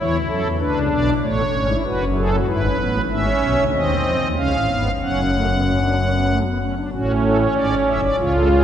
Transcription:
pipe organ
Already playing: E2 E3 E4 C#5
0.28 F#2 F#3 A4
0.44 E2 E3
0.59 D2 D3 D4 B4
0.75 C#2 C#3
0.90 B1 B2 D5
1.22 A1 A2 A3 C#5
1.53 G#1 G#2 C#4
1.69 E4
1.85 F#1 F#2 F#4 B4
2.16 G#4 A4
2.33 F#4
2.47 G#1 G#2 E4 B4
2.63 C#4
2.79 A1 A2 B3
3.10 G#1 G#2 C#4 E5
3.42 B1 B2
3.57 D2 D3
3.73 D#2 D#3 C4 D#5
4.05 F2 F3
4.22 D#2 D#3
4.37 C#2 C#3 C#4 F5
4.53 A1 A2
4.69 G#1 G#2 B3
5.01 F#1 F#2 C#4 F#5
5.33 A3
5.49 B3
5.65 C#4
5.80 D4
5.96 C#4
6.13 B3
6.28 A3
6.44 B3
6.61 C#4
6.76 D4
6.92 A1 A2 C#4 F#4
7.24 A4
7.40 C#5
7.55 G#1 G#2 D5
7.88 F#1 F#2 E5
8.02 D5
8.19 C#2 C#3 F4 C#5
8.35 A4
8.51 G#4

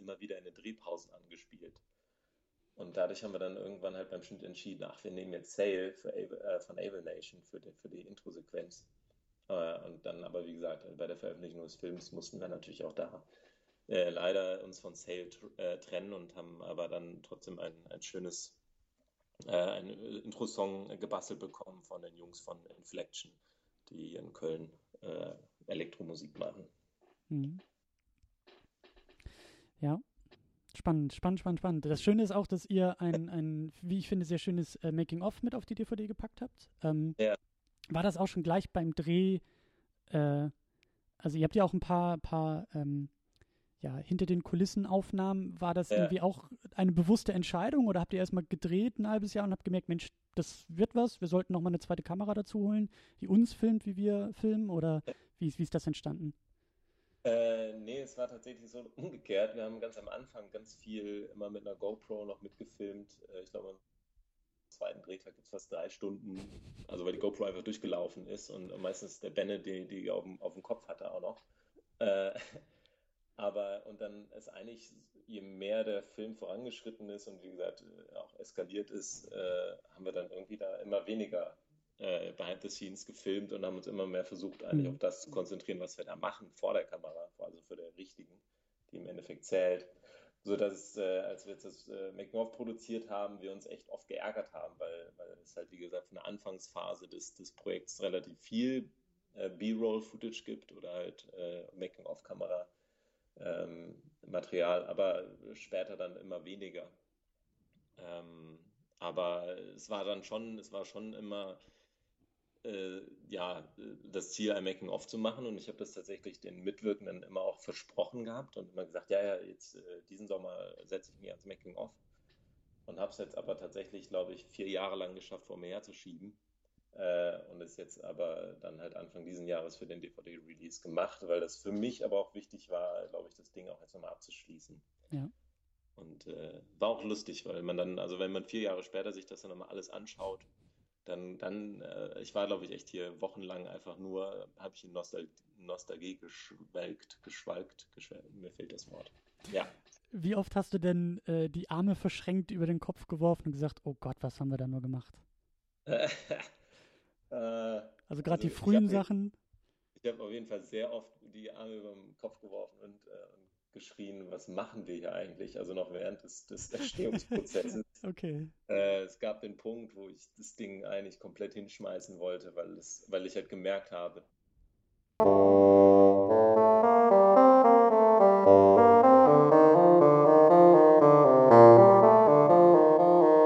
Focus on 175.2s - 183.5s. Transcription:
bassoon
175.25 G2
176.29 A2
176.56 A3
176.83 A#3
177.11 G3
177.36 C4
177.64 A#3
177.90 A3
178.19 G3
178.46 G2
178.77 A#3
179.03 C4
179.27 D3
179.51 D#3
179.75 F3
180.01 D3
180.26 D#3
180.50 F3
180.74 D#3
181.00 D3
181.25 C3
181.50 A#2
181.77 G3
182.02 A3
182.28 D3
182.49 F3
182.74 D#3
182.98 F3
183.22 D#3

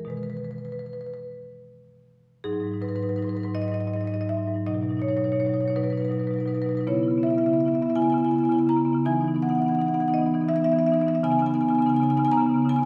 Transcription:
marimba
Already playing: E3
0.05 B2 D#3 G#3
0.10 B4
0.17 B4
0.23 B4
0.30 B4
0.37 B4
0.44 B4
0.51 B4
0.58 B4
0.65 B4
0.72 B4
0.79 B4
0.86 B4
0.93 B4
1.01 B4
1.07 B4
1.14 B4
2.44 G#2 F#3 D#4 G#4
2.53 G#2 F#3 D#4
2.60 G#2 F#3 D#4
2.67 D#4
2.71 G#2 F#3 D#4
2.81 G#2 F#3 D#4 B4
2.88 F#3 D#4 B4
2.95 G#2 D#4 B4
3.00 F#3 D#4 B4
3.05 G#2
3.09 F#3 D#4 B4
3.15 G#2 F#3 D#4 B4
3.22 G#2 D#4 B4
3.28 F#3 B4
3.33 G#2 D#4
3.37 F#3 D#4 B4
3.43 G#2 F#3 B4
3.48 D#4
3.54 G#2 F#3 D#4 D#5
3.62 G#2 F#3 D#4 D#5
3.68 F#3 D#4 D#5
3.74 G#2 D#5
3.79 F#3 D#4 D#5
3.87 G#2 F#3 D#4 D#5
3.94 G#2 F#3 D#4 D#5
4.01 G#2 D#4 D#5
4.05 F#3 D#5
4.12 G#2 F#3 D#4 D#5
4.21 F#3 D#4 D#5
4.27 G#2 F#3 D#4 E5
4.37 G#2 F#3 D#4
4.46 G#2 F#3 D#4
4.54 F#3 D#4
4.58 G#2
4.66 B2 F#3 D#4 D#5
4.74 B2 F#3 D#4
4.81 B2 F#3 D#4
4.89 B2 F#3 D#4
4.97 B2 F#3 D#4
5.02 D#4 C#5
5.08 B2 F#3 D#4 C#5
5.16 B2 F#3 D#4 C#5
5.24 B2 F#3 D#4 C#5
5.32 B2 F#3 D#4 C#5
5.40 F#3 D#4 C#5
5.45 B2 D#4 C#5
5.49 B2 F#3
5.54 F#3 D#4 C#5
5.61 B2 D#4 C#5
5.65 F#3 C#5
5.70 B2 D#4
5.76 B2 F#3 D#4 B4
5.83 B2 F#3 D#4 B4
5.90 B2 F#3 D#4 B4
5.98 F#3 D#4 B4
6.02 B2 B4
6.08 B2 F#3 D#4 B4
6.16 F#3 D#4 B4
6.20 B2 D#4
6.27 B2 F#3 B4
6.33 F#3 D#4 B4
6.39 B2 D#4 B4
6.45 B2 F#3 D#4 B4
6.54 B2 F#3 D#4 B4
6.62 F#3 D#4 B4
6.66 B2 F#3 B4
6.72 B2 D#4
6.77 F#3 D#4 B4
6.87 C#3 B3 E4 C#5
6.95 C#3 B3 E4
7.03 B3 E4
7.08 C#3 B3 E4
7.18 C#3 B3 E4
7.23 B3 E4 E5
7.28 C#3 E5
7.34 C#3 B3 E4
7.38 E4 E5
7.44 C#3 B3 E5
7.48 E4
7.53 C#3 B3 E5
7.57 B3 E4 E5
7.65 C#3 B3 E4 E5
7.74 C#3 B3 E4 E5
7.81 B3 E4 E5
7.86 C#3 E4 E5
7.90 B3
7.95 C#3 B3 E4 G#5
8.02 C#3 B3 E4 G#5
8.10 B3 E4 G#5
8.14 C#3 G#5
8.19 C#3 B3 E4
8.25 B3 E4 G#5
8.31 C#3 E4 G#5
8.36 B3 G#5
8.40 C#3 B3 E4
8.45 E4 G#5
8.49 C#3 B3 G#5
8.55 C#3 E4 G#5
8.59 B3 E4
8.67 C#3 B3 E4 A#5
8.77 C#3 B3 E4
8.84 C#3 B3 E4
8.93 C#3 B3 E4
9.05 E3 B3 D#4 G#5
9.13 E3 B3 D#4
9.20 E3 B3 D#4
9.28 B3 D#4
9.34 E3 B3 D#4
9.42 E3 B3 D#4 F#5
9.49 E3 B3 D#4 F#5
9.55 B3 D#4 F#5
9.60 E3 F#5
9.65 B3 D#4 F#5
9.69 E3 B3 D#4
9.75 E3 D#4 F#5
9.80 B3 F#5
9.86 E3 B3 D#4 F#5
9.94 B3 D#4 F#5
10.00 E3 B3 D#4 F#5
10.08 E3 B3 D#4 F#5
10.14 E3 D#4 D#5
10.18 B3 D#4
10.26 E3 B3 D#4
10.34 E3 B3 D#4
10.41 E3 B3 D#4
10.48 B3 D#4 E5
10.54 E3 B3 D#4 E5
10.62 E3 D#4 E5
10.66 B3 D#4
10.72 E3 B3 E5
10.76 B3 D#4 E5
10.82 E3 D#4
10.87 E3 B3 E5
10.92 B3 D#4 E5
10.99 E3 B3 D#4 E5
11.07 E3 B3 D#4 E5
11.14 D#4 E5
11.23 C#3 B3 D#4 G#5
11.31 C#3 B3 D#4 G#5
11.39 C#3 B3 D#4 G#5
11.46 B3 D#4 G#5
11.51 C#3 D#4 G#5
11.55 B3
11.61 C#3 B3 D#4 G#5
11.69 C#3 B3 D#4 G#5
11.75 B3 G#5
11.79 C#3 D#4 G#5
11.86 C#3 B3 D#4 G#5
11.94 B3 D#4 G#5
12.00 C#3 B3 D#4 G#5
12.09 C#3 B3 D#4 G#5
12.17 C#3 B3 D#4 G#5
12.25 C#3 B3 D#4 G#5
12.32 B3 D#4 A#5
12.37 C#3 B3 D#4
12.46 C#3 B3 D#4
12.54 C#3 B3 D#4
12.62 C#3 B3 D#4
12.69 B3 G#5
12.74 C#3 D#4 G#5
12.79 B3 D#4

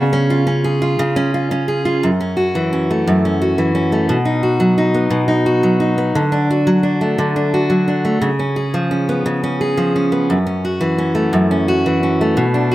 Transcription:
steel-string acoustic guitar
Already playing: C#3
0.13 C#4
0.30 F4
0.47 C#4
0.64 G#4
0.82 F4
0.99 C#3
1.16 C#4
1.34 F4
1.51 C#4
1.68 G#4
1.85 F4
2.03 F#2
2.20 C#4
2.37 F#4
2.55 E3
2.73 C#4
2.91 A3
3.07 F#2
3.25 C#4
3.42 F#4
3.58 E3
3.75 C#4
3.92 A3
4.09 B2
4.25 D#4
4.43 F#4
4.60 F#3
4.78 D#4
4.94 B3
5.10 B2
5.28 D#4
5.46 F#4
5.63 F#3
5.80 D#4
5.98 B3
6.15 D3
6.32 D4
6.51 F#4
6.67 F#3
6.83 D4
7.01 A3
7.18 D3
7.36 D4
7.54 F#4
7.70 F#3
7.88 D4
8.05 A3
8.21 C#3
8.39 C#4
8.56 G#4
8.74 F3
8.91 C#4
9.09 B3
9.26 C#3
9.44 C#4
9.61 G#4
9.77 F3
9.96 C#4
10.12 B3
10.30 F#2
10.47 C#4
10.65 F#4
10.81 E3
10.98 C#4
11.15 A3
11.33 F#2
11.51 C#4
11.68 F#4
11.86 E3
12.03 C#4
12.21 A3
12.37 B2
12.54 D4

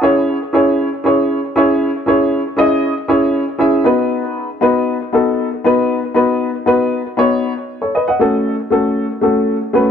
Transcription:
upright piano
Already playing: F#5 A5
0.01 C#4 E4 G#4 C#5
0.53 C#4 E4 G#4 C#5
1.04 C#4 E4 G#4 C#5
1.56 C#4 E4 G#4 C#5
2.06 C#4 E4 G#4 C#5
2.57 C#4 E4 G#4 D#5
3.08 C#4 E4 G#4 C#5
3.59 C#4 E4 G#4 E5
3.84 B3 D#4 F#4 B4
4.61 B3 D#4 F#4 B4
5.13 B3 D#4 F#4 A4
5.64 B3 D#4 F#4 B4
6.14 B3 D#4 F#4 B4
6.66 B3 D#4 F#4 B4
7.17 B3 D#4 F#4 C#5
7.82 A4 C#5
7.95 B4 D#5
8.08 D#5 F#5
8.19 A3 C#4 F#4 A4
8.70 A3 C#4 F#4 A4
9.21 A3 C#4 F#4 A4
9.73 A3 C#4 F#4 B4

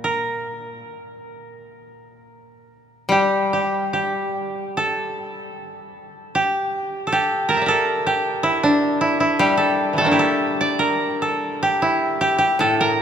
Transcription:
koto
Already playing: A#2
0.04 A#4
3.09 G3 G4
3.53 G4
3.93 G4
4.77 A4
6.35 G4
7.07 A4
7.12 G4
7.49 A#4 A5 A#5
7.54 E5 G5
7.62 D5
7.66 A4 A#4
8.07 G4
8.43 E4
8.63 D4
9.01 E4
9.20 E4
9.39 G3 G4
9.57 A4
9.93 E3 G3
9.98 A3 A4
10.04 A#3 D4
10.11 E4 G4
10.19 A4
10.61 D5
10.79 A#4
11.22 A4
11.63 G4
11.82 E4
12.21 G4
12.38 G4
12.59 A2 A4
12.81 A#4

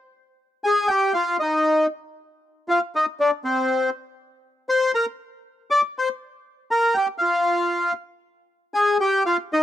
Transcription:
bandoneon
0.64 G#4 G#5
0.88 G4 G5
1.14 F4 F5
1.40 D#4 D#5
2.68 F4 F5
2.95 D#4 D#5
3.20 D4 D5
3.44 C4 C5
4.69 C5 C6
4.95 A#4 A#5
5.71 D5 D6
5.98 C5 C6
6.71 A#4 A#5
6.94 G4 G5
7.18 F4 F5
8.74 G#4 G#5
9.00 G4 G5
9.26 F4 F5
9.53 D#4 D#5

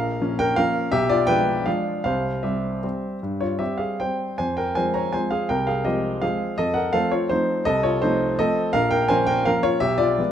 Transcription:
grand piano
Already playing: A#1 A#4 F5
0.21 F3 A#3 C#4
0.39 A#4 G5
0.56 F3 A#3 C#4 A#4 F5
0.92 B1 G4 E5
1.09 F4 D5
1.27 F3 G#3 D4 B4 G5
1.66 F3 G#3 D4 G#4 F5
2.04 C2 C5 F5
2.43 G3 C4 G4 E5
2.83 G3 C4
3.23 G2
3.41 F4 C#5
3.59 G3 C4 G4 E5
3.78 G#4 F5
4.00 G3 C4 C5 G5
4.38 F2 C5 G#5
4.57 A#4 G5
4.75 F3 G#3 C4 C5 G#5
4.94 C#5 A#5
5.13 F3 G#3 C4 C5 G#5
5.31 G#4 F5
5.49 C2 A#4 G5
5.67 G#4 F5
5.85 F3 G#3 C4 G4 D#5
6.21 F3 G#3 C4 G#4 F5
6.58 F2 A4 D#5
6.74 A#4 F#5
6.93 F3 A3 C4 A4 F5
7.11 F4 C#5
7.29 F3 A3 C4 D#4 C5
7.65 C2 A4 D#5
7.83 F4 C#5
8.02 F3 A3 C4 D#4 C5
8.39 F3 A3 C4 A4 D#5
8.73 A#1 A#4 F5
8.91 A#4 G5
9.09 F3 A#3 C#4 C5 G#5
9.27 A#4 G5
9.45 F3 A#3 C#4 A#4 F5
9.63 F4 C#5
9.80 B1 G4 E5
9.98 F4 D5
10.18 F3 G#3 B3

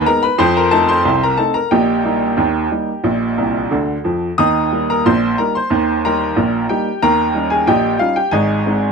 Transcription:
upright piano
0.06 G#3 B3 D#4 A#4 A#5
0.23 B4 B5
0.38 F2 F3 C5 C6
0.57 A#4 A#5
0.71 A3 C4 D#4 A4 A5
0.89 C5 C6
1.05 C2 C3
1.23 A#4 A#5
1.37 A3 C4 D#4 A4 A5
1.54 A#4 A#5
1.71 A#1 A#2 G4 D#5 G5
2.04 G3 A#3 D#4
2.37 D#2 D#3
2.71 G3 A#3 D#4
3.04 A#1 A#2
3.38 C2 C3
3.71 D2 D3
4.04 F2 F3
4.38 D#2 D#3 D#5 A#5 D#6
4.72 G3 A#3 D#4
4.90 A#4 A#5
5.06 A#1 A#2 C5 C6
5.38 G3 A#3 D#4 A#4 A#5
5.55 C5 C6
5.70 D#2 D#3
6.05 G3 A#3 D#4 A#4 G5 A#5
6.36 A#1 A#2
6.69 G3 A#3 D#4 G4 G5
7.02 D#2 D#3 A#4 G5 A#5
7.34 G3 C#4 D#4
7.50 G#4 G#5
7.67 A#1 A#2 G4 D#5 G5
7.99 G3 C#4 D#4 F4 F5
8.16 G4 G5
8.31 G#1 G#2 G#4 D#5 G#5
8.66 G#3 C4 D#4

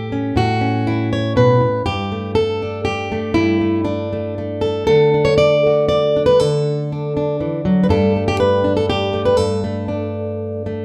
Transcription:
steel-string acoustic guitar
Already playing: A2 A3 G4 A4
0.12 C#4
0.36 A2 F#4
0.61 C#4
0.87 E4
1.13 C#5
1.36 B2 B4
1.60 A2
1.86 G2 G4
2.12 A3
2.35 A4
2.62 D4
2.85 G4
3.12 A3
3.34 G2 E4
3.61 A3
3.85 D4
4.13 A3
4.38 A3
4.61 A4
4.87 D3 A3 D4 A4
5.14 D4
5.25 C#5
5.38 D5
5.66 F#4
5.89 D5
6.16 D4
6.26 B4
6.40 D3 A4
6.92 D4
7.17 D4
7.40 E3
7.65 F#3
7.83 B4
7.89 G2 G3 A3 D4 A4
8.16 A3
8.28 G4
8.40 B4
8.64 D4
8.77 A4
8.90 G4
9.13 A3
9.25 B4
9.37 G2 A4
9.64 A3
9.88 D4
10.66 A3

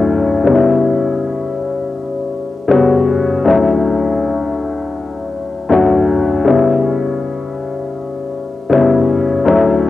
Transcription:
upright piano
Already playing: D2 F#3 A3 C#4 E4
0.44 C#3 G3 B3 C#4
0.48 D#4
0.55 E4
2.68 C#3 G3 B3 C#4
2.72 F#4
3.45 D2 F#3 A3 C#4
3.49 E4
5.69 D2 F#3 A3 C#4
5.73 F#4
6.44 C#3 G3 B3 C#4
6.49 E4
8.70 C#3 G3 B3 C#4
8.74 E4
9.45 D2 F#3 A3 C#4
9.49 E4

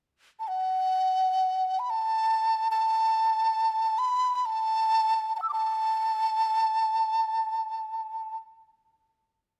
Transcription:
dizi
0.40 A5
0.49 F#5
1.79 B5
1.90 A5
2.71 A5
3.99 B5
4.35 B5
4.46 A5
5.36 F#5 A5
5.42 E6
5.49 A5 D6

